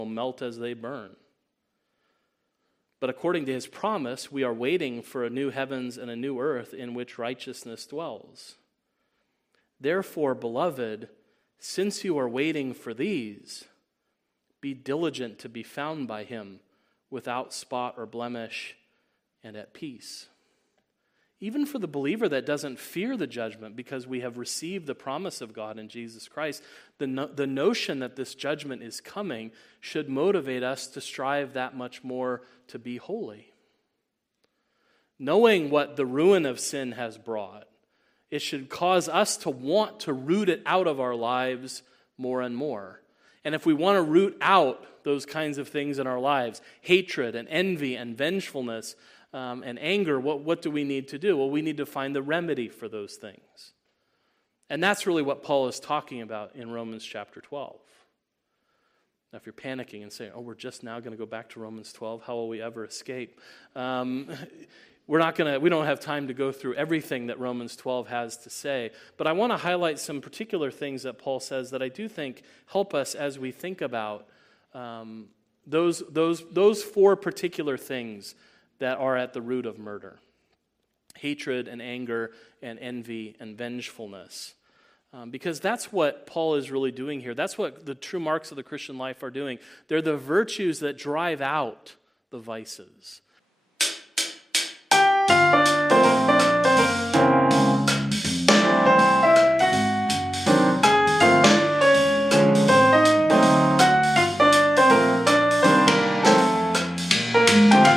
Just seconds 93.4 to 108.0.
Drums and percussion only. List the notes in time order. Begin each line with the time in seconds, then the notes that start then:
93.81 closed hi-hat
94.18 closed hi-hat
94.54 closed hi-hat
94.91 closed hi-hat
95.28 kick, open hi-hat
95.65 closed hi-hat
95.90 open hi-hat
96.03 kick, open hi-hat
96.39 cross-stick, closed hi-hat
96.64 open hi-hat
96.77 kick, open hi-hat
97.13 closed hi-hat
97.51 kick, open hi-hat
97.87 cross-stick, closed hi-hat
98.11 open hi-hat
98.24 kick, open hi-hat
98.48 snare, ride
98.86 kick
98.99 kick, open hi-hat
99.36 cross-stick, closed hi-hat
99.59 open hi-hat
99.73 kick, open hi-hat
100.10 closed hi-hat
100.33 open hi-hat
100.46 kick, open hi-hat
100.83 cross-stick, closed hi-hat
101.07 kick, open hi-hat
101.20 kick, open hi-hat
101.44 snare, ride
101.81 open hi-hat
101.94 kick, open hi-hat
102.31 cross-stick, closed hi-hat
102.55 open hi-hat
102.68 kick, open hi-hat
103.05 closed hi-hat
103.30 open hi-hat
103.42 kick, open hi-hat
103.79 cross-stick, closed hi-hat
104.03 open hi-hat
104.16 kick, open hi-hat
104.52 closed hi-hat
104.76 open hi-hat
104.90 kick, open hi-hat
105.27 cross-stick, closed hi-hat
105.51 open hi-hat
105.64 kick, open hi-hat
105.88 kick, ride
106.24 snare, open hi-hat
106.38 kick, open hi-hat
106.74 cross-stick, closed hi-hat
106.98 open hi-hat
107.11 kick, ride
107.47 kick, hi-hat pedal, ride
107.72 ride
107.85 kick, ride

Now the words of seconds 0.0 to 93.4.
melt as they burn? But according to his promise, we are waiting for a new heavens and a new earth in which righteousness dwells. Therefore, beloved, since you are waiting for these, be diligent to be found by him without spot or blemish and at peace. Even for the believer that doesn't fear the judgment because we have received the promise of God in Jesus Christ, the, no, the notion that this judgment is coming should motivate us to strive that much more to be holy. Knowing what the ruin of sin has brought, it should cause us to want to root it out of our lives more and more. And if we want to root out those kinds of things in our lives hatred and envy and vengefulness um, and anger what, what do we need to do? Well, we need to find the remedy for those things. And that's really what Paul is talking about in Romans chapter 12. Now, if you're panicking and saying, oh, we're just now going to go back to Romans 12, how will we ever escape? Um, we're not going to, we don't have time to go through everything that Romans 12 has to say, but I want to highlight some particular things that Paul says that I do think help us as we think about um, those, those, those four particular things that are at the root of murder hatred and anger and envy and vengefulness. Um, because that's what Paul is really doing here. That's what the true marks of the Christian life are doing. They're the virtues that drive out the vices.